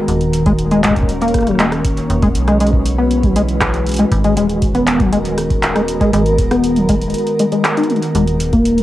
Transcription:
Already playing: D#3 F#4 A#4
0.08 D#1, closed hi-hat
0.21 A#3 C#4, closed hi-hat
0.33 closed hi-hat
0.46 G#3, kick, closed hi-hat
0.59 closed hi-hat
0.71 G#3, closed hi-hat
0.84 G#3, kick, clap, closed hi-hat
0.90 kick
0.96 kick, closed hi-hat
1.03 kick
1.09 closed hi-hat
1.22 A#3, closed hi-hat
1.28 closed hi-hat
1.34 kick, cross-stick, closed hi-hat
1.39 cross-stick, closed hi-hat
1.43 cross-stick
1.47 F#3, cross-stick, closed hi-hat
1.51 cross-stick
1.55 cross-stick
1.60 G#3, clap, closed hi-hat
1.72 cross-stick, closed hi-hat
1.85 kick, closed hi-hat
1.97 closed hi-hat
2.10 E1 E3, closed hi-hat
2.23 G#3, kick, closed hi-hat
2.30 G#3 B4
2.35 B1, closed hi-hat
2.48 G#3, cross-stick, closed hi-hat
2.60 G#3, closed hi-hat
2.67 closed hi-hat
2.73 kick
2.86 closed hi-hat
2.98 B3
3.11 closed hi-hat
3.23 F#3, kick, closed hi-hat
3.36 G#3, closed hi-hat
3.49 closed hi-hat
3.61 kick, cross-stick, clap, closed hi-hat
3.74 closed hi-hat
3.86 closed hi-hat
3.89 closed hi-hat
3.92 closed hi-hat
3.94 closed hi-hat
3.96 G#3, closed hi-hat
4.12 G#1 D#3, kick, closed hi-hat
4.24 G#3 A#4, closed hi-hat
4.37 D#1 G#3, closed hi-hat
4.49 closed hi-hat
4.62 kick, closed hi-hat
4.68 B3
4.75 B3, closed hi-hat
4.87 clap, closed hi-hat
5.00 F#3, kick, closed hi-hat
5.12 G#3, closed hi-hat
5.25 closed hi-hat
5.38 cross-stick, closed hi-hat
5.50 kick, closed hi-hat
5.63 clap, closed hi-hat
5.76 G#3, cross-stick, closed hi-hat
5.88 closed hi-hat
6.01 G#3, kick, closed hi-hat
6.13 G#1 G#3, closed hi-hat
6.26 closed hi-hat
6.38 D#1, kick, closed hi-hat
6.51 B3, cross-stick, closed hi-hat
6.64 closed hi-hat
6.76 F#3, closed hi-hat
6.89 G#3, kick, closed hi-hat
7.02 closed hi-hat
7.10 closed hi-hat
7.14 closed hi-hat
7.18 closed hi-hat
7.27 closed hi-hat
7.39 G#3, closed hi-hat
7.52 G#3, closed hi-hat
7.64 cross-stick, clap, closed hi-hat
7.77 D#4, closed hi-hat
7.83 closed hi-hat
7.90 G#3, closed hi-hat
7.96 closed hi-hat
8.02 closed hi-hat
8.15 D#1 G#3, closed hi-hat
8.27 closed hi-hat
8.40 A#3, closed hi-hat
8.48 C#4
8.53 A#3, kick, closed hi-hat
8.58 F#4
8.65 closed hi-hat
8.78 F#3, closed hi-hat

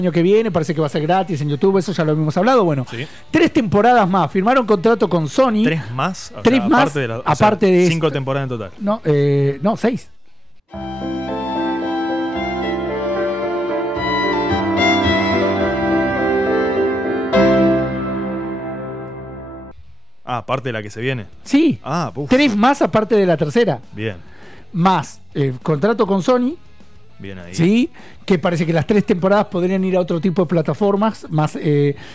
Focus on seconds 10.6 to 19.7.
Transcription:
10.73 C2 E4 G5
11.01 C4 E4 C5
11.28 C4 E4 A4 C5 A5
11.55 C4 E4 G4 C5
11.82 C4 E4 C5 G5
12.09 C4 E4 C5
12.34 C2 F4 F5
12.62 D4 F4 A4 E5
12.88 D4 F4 A4 D5
13.15 D4 F4 G4 A4
13.42 D4 F4 A4
13.68 D4 E4 F4 A4
13.96 B1 D4 B5
14.23 D4 F4 G4
14.32 A5
14.50 G2 E4 G5
14.77 C4 E4 G4 F5
15.04 G2 F4 E5
15.33 B3 F4 G4
15.41 D5
15.59 C2 E4 G4 D5
15.90 C4 E4 G4
16.17 C4 E4 G4 C5
16.46 C4 E4 G4 A4
16.76 C4 E4 G4
17.04 C4 E4 F4 G4
17.32 C2 C3 G3 C4 E4 G4 C5 E5

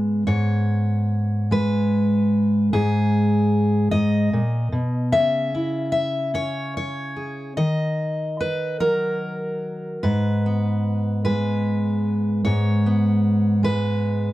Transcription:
Already playing: G#2 G#3 B3 B4
0.27 G#2 C#5
1.51 G#3 B4
2.73 G#2 G#4
3.91 G#2 D#5
4.33 A#2
4.72 B2
5.12 C#3 E5
5.55 E4
5.92 E5
6.34 C#4 C#5
6.77 C#5
7.16 G#4
7.57 D#3 D#5
8.40 B4
8.80 F#3 A#4
10.03 G#2 B4
10.46 B3
11.25 G#3 B4
12.45 G#2 C#5
12.86 B3
13.63 G#3 B4

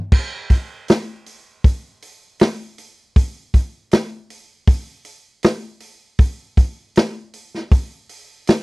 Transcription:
0.12 kick, crash
0.50 kick, open hi-hat
0.88 snare, open hi-hat
1.26 open hi-hat
1.64 kick, open hi-hat
2.02 open hi-hat
2.40 snare, open hi-hat
2.78 open hi-hat
3.16 kick, open hi-hat
3.54 kick, open hi-hat
3.91 snare, open hi-hat
4.30 open hi-hat
4.67 kick, open hi-hat
5.05 open hi-hat
5.43 snare, open hi-hat
5.80 open hi-hat
6.19 kick, open hi-hat
6.57 kick, open hi-hat
6.96 snare, open hi-hat
7.34 open hi-hat
7.55 snare
7.72 kick, open hi-hat
8.09 open hi-hat
8.47 snare, open hi-hat

